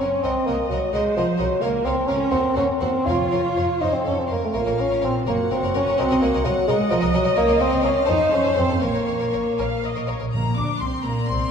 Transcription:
Already playing: C#5
0.00 C#4 A#4 F#5
0.22 C2 C4 A#4 D#5 F#5
0.46 C2 A#3 A#4 D#5 F#5
0.70 C2 F#3 A#4 D#5 F#5
0.92 C2 G#3 A#4 C5 D#5 F#5
1.16 C2 F3 A#4 D#5 F#5
1.38 C2 F#3 A#4 D#5 F#5
1.61 C#2 A#3 A#4 C#5 F5
1.85 C#2 C4 A#4 C#5 F5
2.07 C#2 C#4 A#4 C#5 F5
2.31 D#2 C4 F#4 C5 F#5
2.56 D#2 C#4 F#4 C5 F#5
2.81 D#2 C4 F#4 C5 F#5
3.06 F2 F4 A#4 C#5 F5
3.31 F2 A#4 C#5 F5
3.56 F2 A#4 C#5 F5
3.79 F2 D#4 C5 F5
3.93 C4
4.03 F2 C#4 A4 F5
4.19 C4
4.29 F2 A#3 A#4 F5
4.33 A#3
4.45 A3
4.54 A#1 A#3 F4 A#4 C#5 F5
4.58 A#3
4.67 A#1 A#4 C#5
4.78 A#1 C#4 A#4 C#5
4.91 A#1 A#4 C#5
5.01 A#1 C4 A#4 C#5
5.26 F#1 A#3 F#4 A#4 C#5 F#5
5.51 F#1 C4 A#4 C#5
5.63 F#1 A#4 C#5
5.75 F#1 C#4 A#4 C#5
5.87 F#1 A#4 C#5
5.98 C2 C4 A#4 D#5
6.10 C2 A#4 D#5
6.22 C2 A#3 A#4 D#5
6.33 C2 A#4 D#5
6.45 C2 F#3 A#4 D#5
6.68 C2 G#3 A#4 D#5
6.90 C2 F3 A#4 D#5
7.01 C2 A#4 D#5
7.14 C2 F#3 A#4 D#5
7.24 C2 A#4 D#5
7.36 C#2 A#3 A#4 C#5 F5
7.48 C#2 A#4 C#5
7.59 C#2 C4 A#4 C#5
7.70 C#2 A#4 C#5
7.82 C#2 C#4 A#4 C#5
8.06 F2 D#4 A4 C5
8.31 F2 C#4 A4 C5
8.44 F2 A4 C5
8.55 F2 C4 A4 C5
8.69 F2 A4 C5
8.80 A#1 A#3 A#4 C#5
8.84 A#3
8.94 A#1 A#4 C#5
9.08 A#1 A#4 C#5
9.19 A#1 A#4 C#5
9.32 A#1 A#4 C#5
9.58 A#1 A#4 C#5 F5
9.83 A#1 A#4 C#5 D#5
9.95 A#1 A#4 C#5
10.07 A#1 A#4 C#5
10.19 A#1 A#4 C#5
10.31 A#1 A#2 A#3 A#5
10.35 A#3 A#5
10.55 D2 D4 D6
10.59 D4
10.79 C2 C4 C6
11.03 A#1 A#3 D5 A#5
11.27 C2 C4 C6

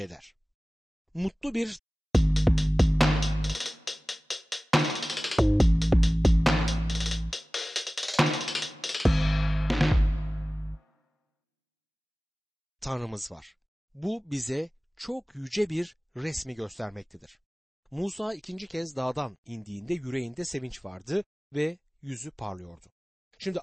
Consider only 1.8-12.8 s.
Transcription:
2.15 G#1, kick, closed hi-hat
2.36 closed hi-hat
2.47 G#1, kick
2.58 closed hi-hat
2.79 G#1, kick, closed hi-hat
3.01 snare, clap, closed hi-hat
3.22 closed hi-hat
3.44 closed hi-hat
3.50 closed hi-hat
3.55 closed hi-hat
3.60 closed hi-hat
3.66 closed hi-hat
3.87 closed hi-hat
4.09 closed hi-hat
4.30 closed hi-hat
4.52 closed hi-hat
4.74 snare, clap, closed hi-hat
4.79 closed hi-hat
4.84 closed hi-hat
4.90 closed hi-hat
4.95 closed hi-hat
5.03 closed hi-hat
5.10 closed hi-hat
5.17 closed hi-hat
5.24 closed hi-hat
5.31 closed hi-hat
5.39 G#2, kick, closed hi-hat
5.60 A1, kick, closed hi-hat
5.82 closed hi-hat
5.92 A1, kick
6.03 closed hi-hat
6.25 A1, kick, closed hi-hat
6.46 snare, clap, closed hi-hat
6.68 closed hi-hat
6.90 closed hi-hat
6.95 closed hi-hat
7.00 closed hi-hat
7.06 closed hi-hat
7.11 closed hi-hat
7.33 closed hi-hat
7.54 open hi-hat
7.76 closed hi-hat
7.87 closed hi-hat
7.98 closed hi-hat
8.03 closed hi-hat
8.08 closed hi-hat
8.14 closed hi-hat
8.19 snare, clap, closed hi-hat
8.26 closed hi-hat
8.33 closed hi-hat
8.41 closed hi-hat
8.48 closed hi-hat
8.55 closed hi-hat
8.62 closed hi-hat
8.84 closed hi-hat
8.89 closed hi-hat
8.95 closed hi-hat
9.00 closed hi-hat
9.05 G#1, kick, crash
9.70 snare
9.81 snare
9.92 kick

